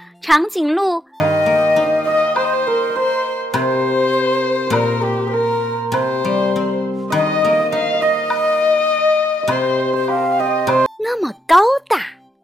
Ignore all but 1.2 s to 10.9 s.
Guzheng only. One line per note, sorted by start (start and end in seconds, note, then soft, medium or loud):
1.20 2.95 D#3 medium
1.46 2.66 A#3 soft
1.76 2.96 D#4 soft
3.54 4.73 C3 medium
4.70 5.92 A#2 medium
5.92 7.12 C3 medium
6.25 7.43 G3 soft
6.56 7.72 C4 soft
7.12 8.89 D#3 medium
7.45 8.61 A#3 soft
7.72 8.90 D#4 soft
9.48 10.66 C3 medium
10.67 10.86 C3 medium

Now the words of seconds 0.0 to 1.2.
长颈鹿